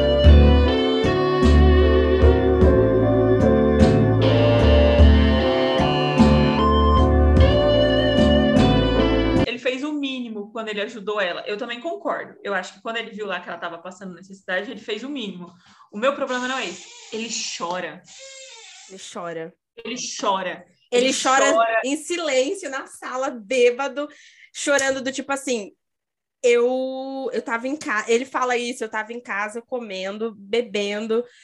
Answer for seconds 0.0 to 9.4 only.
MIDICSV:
0, 0, Header, 1, 8, 480
1, 0, Start_track
1, 0, Tempo, 792602
1, 144, Time_signature, 12, 3, 24, 8
1, 5720, End_track
2, 0, Start_track
2, 0, Title_t, "Lead electric guitar"
2, 0, Program_c, 0, 29
2, 0, Note_on_c, 0, 74, 70
2, 154, Note_off_c, 0, 74, 0
2, 177, Note_on_c, 0, 71, 67
2, 394, Note_off_c, 0, 71, 0
2, 413, Note_on_c, 0, 69, 65
2, 631, Note_off_c, 0, 69, 0
2, 641, Note_on_c, 0, 66, 65
2, 2047, Note_off_c, 0, 66, 0
2, 2558, Note_on_c, 0, 70, 65
2, 2561, Note_on_c, 0, 74, 73
2, 2785, Note_off_c, 0, 74, 0
2, 2790, Note_off_c, 0, 70, 0
2, 2804, Note_on_c, 0, 70, 65
2, 2808, Note_on_c, 0, 74, 71
2, 3017, Note_off_c, 0, 70, 0
2, 3028, Note_off_c, 0, 74, 0
2, 3042, Note_on_c, 0, 72, 59
2, 3047, Note_on_c, 0, 76, 72
2, 3256, Note_off_c, 0, 72, 0
2, 3266, Note_off_c, 0, 76, 0
2, 3272, Note_on_c, 0, 72, 57
2, 3276, Note_on_c, 0, 76, 68
2, 3491, Note_off_c, 0, 72, 0
2, 3502, Note_off_c, 0, 76, 0
2, 3516, Note_on_c, 0, 78, 63
2, 3519, Note_on_c, 0, 81, 68
2, 3733, Note_off_c, 0, 78, 0
2, 3744, Note_off_c, 0, 81, 0
2, 3750, Note_on_c, 0, 78, 66
2, 3753, Note_on_c, 0, 81, 65
2, 3969, Note_off_c, 0, 78, 0
2, 3979, Note_off_c, 0, 81, 0
2, 3990, Note_on_c, 0, 84, 84
2, 4219, Note_off_c, 0, 84, 0
2, 4486, Note_on_c, 0, 74, 94
2, 5172, Note_off_c, 0, 74, 0
2, 5213, Note_on_c, 0, 71, 69
2, 5430, Note_off_c, 0, 71, 0
2, 5450, Note_on_c, 0, 64, 68
2, 5668, Note_off_c, 0, 64, 0
2, 5691, Note_on_c, 0, 62, 72
2, 5720, Note_off_c, 0, 62, 0
2, 5720, End_track
3, 0, Start_track
3, 0, Title_t, "Upright piano"
3, 0, Program_c, 1, 0
3, 1328, Note_on_c, 1, 69, 49
3, 1353, Note_on_c, 1, 70, 77
3, 1354, Note_off_c, 1, 69, 0
3, 1581, Note_off_c, 1, 70, 0
3, 1599, Note_on_c, 1, 72, 78
3, 1824, Note_off_c, 1, 72, 0
3, 1833, Note_on_c, 1, 74, 70
3, 2061, Note_off_c, 1, 74, 0
3, 2072, Note_on_c, 1, 69, 67
3, 2072, Note_on_c, 1, 72, 72
3, 2403, Note_off_c, 1, 69, 0
3, 2417, Note_off_c, 1, 72, 0
3, 5720, End_track
4, 0, Start_track
4, 0, Title_t, "Grand piano"
4, 0, Program_c, 2, 0
4, 0, Note_on_c, 2, 59, 47
4, 0, Note_on_c, 2, 65, 44
4, 0, Note_on_c, 2, 69, 54
4, 84, Note_off_c, 2, 59, 0
4, 87, Note_off_c, 2, 65, 0
4, 90, Note_off_c, 2, 69, 0
4, 143, Note_on_c, 2, 60, 53
4, 153, Note_on_c, 2, 64, 49
4, 158, Note_on_c, 2, 66, 61
4, 323, Note_off_c, 2, 60, 0
4, 328, Note_off_c, 2, 64, 0
4, 330, Note_off_c, 2, 66, 0
4, 386, Note_on_c, 2, 60, 48
4, 388, Note_on_c, 2, 64, 43
4, 396, Note_on_c, 2, 66, 52
4, 565, Note_off_c, 2, 60, 0
4, 566, Note_off_c, 2, 64, 0
4, 570, Note_off_c, 2, 66, 0
4, 619, Note_on_c, 2, 60, 44
4, 627, Note_on_c, 2, 64, 47
4, 632, Note_on_c, 2, 66, 53
4, 801, Note_off_c, 2, 60, 0
4, 805, Note_off_c, 2, 64, 0
4, 807, Note_off_c, 2, 66, 0
4, 856, Note_on_c, 2, 60, 48
4, 863, Note_on_c, 2, 64, 47
4, 869, Note_on_c, 2, 66, 52
4, 1039, Note_off_c, 2, 60, 0
4, 1043, Note_off_c, 2, 64, 0
4, 1046, Note_off_c, 2, 66, 0
4, 1094, Note_on_c, 2, 60, 47
4, 1100, Note_on_c, 2, 64, 44
4, 1105, Note_on_c, 2, 69, 53
4, 1278, Note_off_c, 2, 60, 0
4, 1282, Note_off_c, 2, 64, 0
4, 1284, Note_off_c, 2, 69, 0
4, 1333, Note_on_c, 2, 60, 60
4, 1339, Note_on_c, 2, 64, 54
4, 1342, Note_on_c, 2, 66, 66
4, 1518, Note_off_c, 2, 60, 0
4, 1521, Note_off_c, 2, 64, 0
4, 1522, Note_off_c, 2, 66, 0
4, 1574, Note_on_c, 2, 60, 60
4, 1582, Note_on_c, 2, 64, 58
4, 1588, Note_on_c, 2, 69, 65
4, 1759, Note_off_c, 2, 60, 0
4, 1763, Note_off_c, 2, 64, 0
4, 1766, Note_off_c, 2, 69, 0
4, 1811, Note_on_c, 2, 60, 57
4, 1814, Note_on_c, 2, 64, 53
4, 1820, Note_on_c, 2, 66, 63
4, 1997, Note_off_c, 2, 60, 0
4, 1999, Note_off_c, 2, 64, 0
4, 2001, Note_off_c, 2, 66, 0
4, 2055, Note_on_c, 2, 60, 54
4, 2064, Note_on_c, 2, 64, 46
4, 2066, Note_on_c, 2, 66, 57
4, 2239, Note_off_c, 2, 60, 0
4, 2243, Note_off_c, 2, 64, 0
4, 2244, Note_off_c, 2, 66, 0
4, 2292, Note_on_c, 2, 60, 61
4, 2299, Note_on_c, 2, 64, 56
4, 2304, Note_on_c, 2, 66, 70
4, 2477, Note_off_c, 2, 60, 0
4, 2481, Note_off_c, 2, 64, 0
4, 2483, Note_off_c, 2, 66, 0
4, 2534, Note_on_c, 2, 60, 44
4, 2536, Note_on_c, 2, 64, 45
4, 2541, Note_on_c, 2, 69, 57
4, 2718, Note_off_c, 2, 60, 0
4, 2719, Note_off_c, 2, 64, 0
4, 2722, Note_off_c, 2, 69, 0
4, 2768, Note_on_c, 2, 60, 46
4, 2775, Note_on_c, 2, 64, 45
4, 2780, Note_on_c, 2, 69, 51
4, 2955, Note_off_c, 2, 60, 0
4, 2959, Note_off_c, 2, 64, 0
4, 2961, Note_off_c, 2, 69, 0
4, 3010, Note_on_c, 2, 60, 59
4, 3017, Note_on_c, 2, 64, 53
4, 3025, Note_on_c, 2, 69, 62
4, 3196, Note_off_c, 2, 60, 0
4, 3200, Note_off_c, 2, 64, 0
4, 3203, Note_off_c, 2, 69, 0
4, 3248, Note_on_c, 2, 60, 50
4, 3257, Note_on_c, 2, 64, 46
4, 3262, Note_on_c, 2, 66, 53
4, 3435, Note_off_c, 2, 60, 0
4, 3440, Note_off_c, 2, 64, 0
4, 3442, Note_off_c, 2, 66, 0
4, 3488, Note_on_c, 2, 60, 53
4, 3495, Note_on_c, 2, 64, 47
4, 3500, Note_on_c, 2, 66, 58
4, 3675, Note_off_c, 2, 60, 0
4, 3678, Note_off_c, 2, 64, 0
4, 3681, Note_off_c, 2, 66, 0
4, 3731, Note_on_c, 2, 60, 48
4, 3738, Note_on_c, 2, 64, 44
4, 3747, Note_on_c, 2, 66, 58
4, 3916, Note_off_c, 2, 60, 0
4, 3920, Note_off_c, 2, 64, 0
4, 3924, Note_off_c, 2, 66, 0
4, 3979, Note_on_c, 2, 60, 49
4, 3985, Note_on_c, 2, 64, 45
4, 3989, Note_on_c, 2, 69, 58
4, 4160, Note_off_c, 2, 60, 0
4, 4163, Note_off_c, 2, 64, 0
4, 4165, Note_off_c, 2, 69, 0
4, 4212, Note_on_c, 2, 60, 52
4, 4219, Note_on_c, 2, 64, 47
4, 4225, Note_on_c, 2, 66, 57
4, 4397, Note_off_c, 2, 60, 0
4, 4400, Note_off_c, 2, 64, 0
4, 4403, Note_off_c, 2, 66, 0
4, 4447, Note_on_c, 2, 60, 50
4, 4452, Note_on_c, 2, 64, 44
4, 4459, Note_on_c, 2, 66, 58
4, 4634, Note_off_c, 2, 60, 0
4, 4636, Note_off_c, 2, 64, 0
4, 4640, Note_off_c, 2, 66, 0
4, 4684, Note_on_c, 2, 60, 54
4, 4686, Note_on_c, 2, 64, 46
4, 4694, Note_on_c, 2, 66, 51
4, 4873, Note_off_c, 2, 60, 0
4, 4873, Note_off_c, 2, 64, 0
4, 4878, Note_off_c, 2, 66, 0
4, 4932, Note_on_c, 2, 60, 48
4, 4932, Note_on_c, 2, 64, 41
4, 4940, Note_on_c, 2, 66, 54
4, 5116, Note_off_c, 2, 60, 0
4, 5117, Note_off_c, 2, 64, 0
4, 5120, Note_off_c, 2, 66, 0
4, 5170, Note_on_c, 2, 60, 55
4, 5178, Note_on_c, 2, 64, 49
4, 5185, Note_on_c, 2, 66, 61
4, 5355, Note_off_c, 2, 60, 0
4, 5359, Note_off_c, 2, 64, 0
4, 5363, Note_off_c, 2, 66, 0
4, 5417, Note_on_c, 2, 60, 54
4, 5419, Note_on_c, 2, 64, 46
4, 5425, Note_on_c, 2, 69, 54
4, 5598, Note_off_c, 2, 60, 0
4, 5600, Note_off_c, 2, 64, 0
4, 5602, Note_off_c, 2, 69, 0
4, 5650, Note_on_c, 2, 60, 52
4, 5655, Note_on_c, 2, 64, 47
4, 5661, Note_on_c, 2, 66, 58
4, 5720, Note_off_c, 2, 60, 0
4, 5720, Note_off_c, 2, 64, 0
4, 5720, Note_off_c, 2, 66, 0
4, 5720, End_track
5, 0, Start_track
5, 0, Title_t, "Tonewheel organ"
5, 0, Program_c, 3, 16
5, 0, Note_on_c, 3, 59, 69
5, 0, Note_on_c, 3, 62, 68
5, 0, Note_on_c, 3, 65, 60
5, 0, Note_on_c, 3, 67, 61
5, 114, Note_off_c, 3, 65, 0
5, 116, Note_off_c, 3, 62, 0
5, 118, Note_off_c, 3, 59, 0
5, 118, Note_off_c, 3, 67, 0
5, 137, Note_on_c, 3, 60, 63
5, 137, Note_on_c, 3, 66, 65
5, 139, Note_on_c, 3, 62, 66
5, 142, Note_on_c, 3, 81, 61
5, 2995, Note_off_c, 3, 60, 0
5, 2995, Note_off_c, 3, 66, 0
5, 2996, Note_off_c, 3, 62, 0
5, 2998, Note_off_c, 3, 81, 0
5, 3015, Note_on_c, 3, 60, 62
5, 3017, Note_on_c, 3, 69, 60
5, 3018, Note_on_c, 3, 66, 66
5, 3019, Note_on_c, 3, 62, 59
5, 5720, Note_off_c, 3, 60, 0
5, 5720, Note_off_c, 3, 62, 0
5, 5720, Note_off_c, 3, 66, 0
5, 5720, Note_off_c, 3, 69, 0
5, 5720, End_track
6, 0, Start_track
6, 0, Title_t, "Clean electric guitar"
6, 0, Program_c, 4, 27
6, 141, Note_on_c, 4, 50, 58
6, 147, Note_on_c, 4, 57, 58
6, 151, Note_on_c, 4, 60, 61
6, 155, Note_on_c, 4, 66, 75
6, 286, Note_off_c, 4, 50, 0
6, 289, Note_off_c, 4, 57, 0
6, 291, Note_off_c, 4, 60, 0
6, 293, Note_off_c, 4, 66, 0
6, 860, Note_on_c, 4, 66, 48
6, 868, Note_on_c, 4, 60, 52
6, 870, Note_on_c, 4, 57, 44
6, 873, Note_on_c, 4, 50, 42
6, 1005, Note_off_c, 4, 66, 0
6, 1009, Note_off_c, 4, 60, 0
6, 1010, Note_off_c, 4, 57, 0
6, 1012, Note_off_c, 4, 50, 0
6, 2295, Note_on_c, 4, 66, 58
6, 2300, Note_on_c, 4, 60, 57
6, 2301, Note_on_c, 4, 57, 54
6, 2307, Note_on_c, 4, 50, 48
6, 2443, Note_off_c, 4, 66, 0
6, 2445, Note_off_c, 4, 60, 0
6, 2446, Note_off_c, 4, 57, 0
6, 2449, Note_off_c, 4, 50, 0
6, 3732, Note_on_c, 4, 66, 49
6, 3736, Note_on_c, 4, 60, 58
6, 3742, Note_on_c, 4, 57, 46
6, 3745, Note_on_c, 4, 50, 43
6, 3881, Note_off_c, 4, 66, 0
6, 3883, Note_off_c, 4, 60, 0
6, 3886, Note_off_c, 4, 57, 0
6, 3887, Note_off_c, 4, 50, 0
6, 5181, Note_on_c, 4, 66, 57
6, 5185, Note_on_c, 4, 60, 46
6, 5189, Note_on_c, 4, 57, 49
6, 5192, Note_on_c, 4, 50, 44
6, 5325, Note_off_c, 4, 66, 0
6, 5327, Note_off_c, 4, 60, 0
6, 5329, Note_off_c, 4, 57, 0
6, 5330, Note_off_c, 4, 50, 0
6, 5720, End_track
7, 0, Start_track
7, 0, Title_t, "Upright bass"
7, 0, Program_c, 5, 32
7, 0, Note_on_c, 5, 37, 66
7, 128, Note_off_c, 5, 37, 0
7, 150, Note_on_c, 5, 38, 81
7, 368, Note_off_c, 5, 38, 0
7, 629, Note_on_c, 5, 50, 81
7, 847, Note_off_c, 5, 50, 0
7, 862, Note_on_c, 5, 38, 81
7, 1558, Note_off_c, 5, 38, 0
7, 1586, Note_on_c, 5, 33, 89
7, 2040, Note_off_c, 5, 33, 0
7, 2058, Note_on_c, 5, 38, 77
7, 2281, Note_off_c, 5, 38, 0
7, 2302, Note_on_c, 5, 33, 93
7, 2758, Note_off_c, 5, 33, 0
7, 2784, Note_on_c, 5, 38, 70
7, 3004, Note_off_c, 5, 38, 0
7, 3023, Note_on_c, 5, 38, 91
7, 3243, Note_off_c, 5, 38, 0
7, 3507, Note_on_c, 5, 50, 83
7, 3726, Note_off_c, 5, 50, 0
7, 3749, Note_on_c, 5, 38, 85
7, 4441, Note_off_c, 5, 38, 0
7, 4462, Note_on_c, 5, 33, 84
7, 4917, Note_off_c, 5, 33, 0
7, 4955, Note_on_c, 5, 38, 80
7, 5169, Note_off_c, 5, 38, 0
7, 5186, Note_on_c, 5, 33, 92
7, 5638, Note_off_c, 5, 33, 0
7, 5668, Note_on_c, 5, 33, 72
7, 5720, Note_off_c, 5, 33, 0
7, 5720, End_track
8, 0, Start_track
8, 0, Title_t, "Drums"
8, 144, Note_on_c, 9, 42, 72
8, 147, Note_on_c, 9, 36, 97
8, 205, Note_off_c, 9, 42, 0
8, 208, Note_off_c, 9, 36, 0
8, 625, Note_on_c, 9, 42, 54
8, 685, Note_off_c, 9, 42, 0
8, 860, Note_on_c, 9, 42, 74
8, 877, Note_on_c, 9, 38, 81
8, 921, Note_off_c, 9, 42, 0
8, 938, Note_off_c, 9, 38, 0
8, 1344, Note_on_c, 9, 36, 76
8, 1344, Note_on_c, 9, 42, 57
8, 1404, Note_off_c, 9, 36, 0
8, 1405, Note_off_c, 9, 42, 0
8, 1582, Note_on_c, 9, 42, 64
8, 1583, Note_on_c, 9, 36, 91
8, 1642, Note_off_c, 9, 42, 0
8, 1643, Note_off_c, 9, 36, 0
8, 2060, Note_on_c, 9, 42, 49
8, 2120, Note_off_c, 9, 42, 0
8, 2296, Note_on_c, 9, 42, 61
8, 2313, Note_on_c, 9, 38, 85
8, 2356, Note_off_c, 9, 42, 0
8, 2373, Note_off_c, 9, 38, 0
8, 2778, Note_on_c, 9, 42, 53
8, 2839, Note_off_c, 9, 42, 0
8, 3019, Note_on_c, 9, 36, 95
8, 3020, Note_on_c, 9, 42, 70
8, 3079, Note_off_c, 9, 36, 0
8, 3081, Note_off_c, 9, 42, 0
8, 3499, Note_on_c, 9, 42, 49
8, 3559, Note_off_c, 9, 42, 0
8, 3738, Note_on_c, 9, 42, 71
8, 3755, Note_on_c, 9, 38, 87
8, 3799, Note_off_c, 9, 42, 0
8, 3816, Note_off_c, 9, 38, 0
8, 4222, Note_on_c, 9, 36, 68
8, 4224, Note_on_c, 9, 42, 64
8, 4283, Note_off_c, 9, 36, 0
8, 4285, Note_off_c, 9, 42, 0
8, 4458, Note_on_c, 9, 42, 75
8, 4462, Note_on_c, 9, 36, 104
8, 4519, Note_off_c, 9, 42, 0
8, 4522, Note_off_c, 9, 36, 0
8, 4947, Note_on_c, 9, 42, 63
8, 4964, Note_on_c, 9, 38, 29
8, 5008, Note_off_c, 9, 42, 0
8, 5025, Note_off_c, 9, 38, 0
8, 5184, Note_on_c, 9, 42, 70
8, 5200, Note_on_c, 9, 38, 93
8, 5244, Note_off_c, 9, 42, 0
8, 5261, Note_off_c, 9, 38, 0
8, 5668, Note_on_c, 9, 42, 54
8, 5720, Note_off_c, 9, 42, 0
8, 5720, End_track
0, 0, End_of_file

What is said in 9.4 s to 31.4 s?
Ele fez o mínimo quando ele ajudou ela. Eu também concordo. Eu acho que quando ele viu lá que ela estava passando necessidade, ele fez o mínimo. O meu problema não é esse. Ele chora. Ele chora. Ele chora. Ele, Ele chora, chora. em silêncio na sala, bêbado, chorando do tipo assim. Eu, eu tava em casa, ele fala isso, eu tava em casa comendo, bebendo,